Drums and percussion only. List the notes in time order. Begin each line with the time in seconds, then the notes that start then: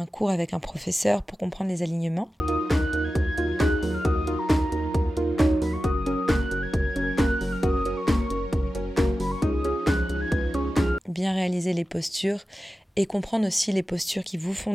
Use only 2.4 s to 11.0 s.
2.48 closed hi-hat
2.70 kick, snare, clap, closed hi-hat
2.93 closed hi-hat
3.15 kick, closed hi-hat
3.38 closed hi-hat
3.60 kick, snare, clap, closed hi-hat
3.83 open hi-hat
4.05 kick, closed hi-hat
4.27 closed hi-hat
4.49 kick, snare, clap, closed hi-hat
4.72 closed hi-hat
4.94 kick, closed hi-hat
5.17 closed hi-hat
5.39 kick, snare, clap, closed hi-hat
5.62 open hi-hat
5.84 kick, closed hi-hat
6.06 closed hi-hat
6.29 kick, snare, clap, closed hi-hat
6.51 closed hi-hat
6.74 kick, closed hi-hat
6.96 closed hi-hat
7.18 kick, snare, clap, closed hi-hat
7.41 open hi-hat
7.63 kick, closed hi-hat
7.85 closed hi-hat
8.08 kick, snare, clap, closed hi-hat
8.30 closed hi-hat
8.53 kick, closed hi-hat
8.75 closed hi-hat
8.97 kick, snare, clap, closed hi-hat
9.20 open hi-hat
9.42 kick, closed hi-hat
9.64 closed hi-hat
9.87 kick, snare, clap, closed hi-hat
10.09 closed hi-hat
10.32 kick, closed hi-hat
10.54 closed hi-hat
10.76 kick, snare, clap, closed hi-hat